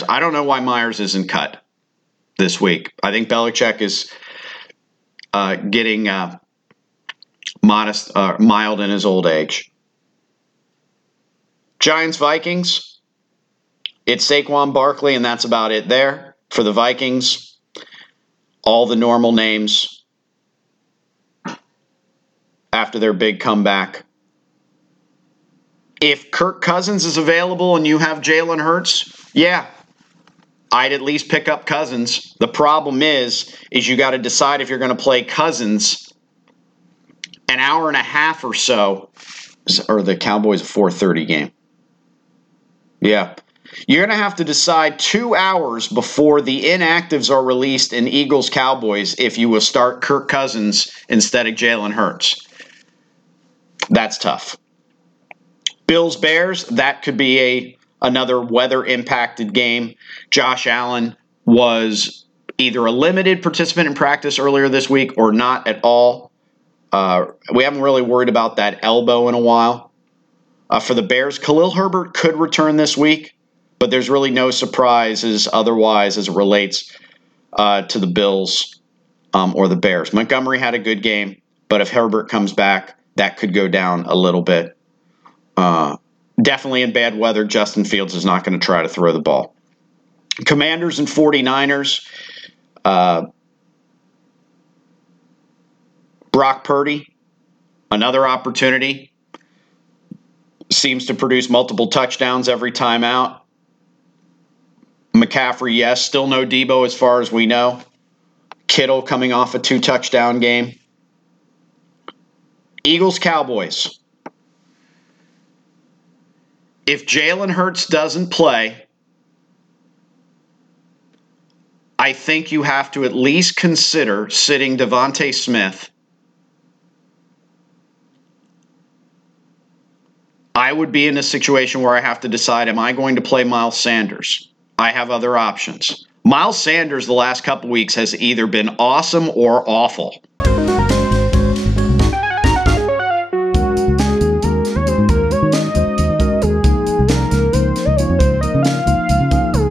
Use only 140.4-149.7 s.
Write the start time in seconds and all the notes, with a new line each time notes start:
140.44 G#1 G#3 C#4 F#4 A#4 C5, kick, ride
140.58 D#4
140.67 F#4, muted fingered electric bass stroke, snare, ride
140.78 F#1 A#4
140.89 G#3 C#4 F#4 C5 D#5, snare, ride
141.11 G#1, snare, ride
141.32 G#1 G#3 C#4 F#4 C#5, kick, snare, ride
141.56 snare, ride
141.66 G#1
141.76 G#3 C#4 F#4 C#5, ride
141.89 C2
141.99 G#1 D#4 F#4 G#4, kick, snare
142.13 G5
142.23 G#5
142.30 F#5
142.37 G#5
142.44 G#1 D#4 F#4 G#4 A#5, kick, snare
142.56 F#5
142.66 G#1 D#4 F#4 G#4 F5, kick, snare
142.77 G#4
142.88 C#5
142.99 F#5
143.10 F5
143.33 F#4
143.54 D#2 G#3 C#4 F#4 A#4, kick, closed hi-hat
143.77 muted fingered electric bass stroke, closed hi-hat
143.88 C#2
143.98 G#3 C#4 F#4 G#4, snare, closed hi-hat
144.21 D#2, closed hi-hat
144.42 D#2 G#3 C#4 F#4 G#4 A#4, closed hi-hat
144.65 snare, closed hi-hat
144.76 D#2 C#5
144.86 G#3 C#4 F#4 G#4 C5, closed hi-hat
144.98 G#2
145.09 D#2 A#4, kick, closed hi-hat
145.30 G#3 C#4 F#4 C#5, closed hi-hat
145.42 D#3
145.52 D#5, snare, closed hi-hat
145.74 D#2 G#3 C#4 F#4 C5, closed hi-hat
145.87 muted fingered electric bass stroke
145.98 D#2, closed hi-hat
146.09 D#3
146.19 G#3 C#4 F#4 A#4, kick, closed hi-hat
146.32 muted fingered electric bass stroke
146.42 D#2 G#4, closed hi-hat
146.62 C#2 F3 A#3 D#4 G#4, kick, closed hi-hat
146.87 muted fingered electric bass stroke, closed hi-hat
146.99 C2
147.08 F3 A#3 D#4 G#4 A#4, snare, closed hi-hat
147.31 C#2 A#4, snare, closed hi-hat
147.52 C#2 F3 A#3 D#4 A#4 C5, closed hi-hat
147.76 snare, closed hi-hat
147.85 C#2 D#5
147.96 F3 A#3 D#4 F4 C#5, closed hi-hat
148.10 F2
148.19 C#2 C5, kick, closed hi-hat
148.41 F3 A#3 D#4 A#4 D#5, closed hi-hat
148.54 C#3
148.63 F5, snare, closed hi-hat
148.86 C#2 F3 A#3 D#4 F4, closed hi-hat
149.09 C#2, closed hi-hat
149.21 C#3
149.30 F3 A#3 D#4 G#4, kick, closed hi-hat
149.43 muted fingered electric bass stroke
149.53 C#2 G#4, closed hi-hat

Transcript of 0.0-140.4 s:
I don't know why Meyers isn't cut this week. I think Belichick is uh, getting uh, modest, uh, mild in his old age. Giants Vikings. It's Saquon Barkley, and that's about it there for the Vikings. All the normal names after their big comeback. If Kirk Cousins is available and you have Jalen Hurts, yeah, I'd at least pick up Cousins. The problem is, is you got to decide if you're going to play Cousins an hour and a half or so, or the Cowboys a 4:30 game. Yeah. You're going to have to decide two hours before the inactives are released in Eagles Cowboys if you will start Kirk Cousins instead of Jalen Hurts. That's tough. Bills Bears, that could be a another weather impacted game. Josh Allen was either a limited participant in practice earlier this week or not at all. Uh, we haven't really worried about that elbow in a while. Uh, for the Bears, Khalil Herbert could return this week, but there's really no surprises otherwise as it relates uh, to the Bills um, or the Bears. Montgomery had a good game, but if Herbert comes back, that could go down a little bit. Uh, definitely in bad weather, Justin Fields is not going to try to throw the ball. Commanders and 49ers. Uh, Brock Purdy, another opportunity. Seems to produce multiple touchdowns every time out. McCaffrey, yes, still no Deebo as far as we know. Kittle coming off a two touchdown game. Eagles Cowboys. If Jalen Hurts doesn't play, I think you have to at least consider sitting DeVonta Smith. I would be in a situation where I have to decide am I going to play Miles Sanders? I have other options. Miles Sanders, the last couple weeks, has either been awesome or awful.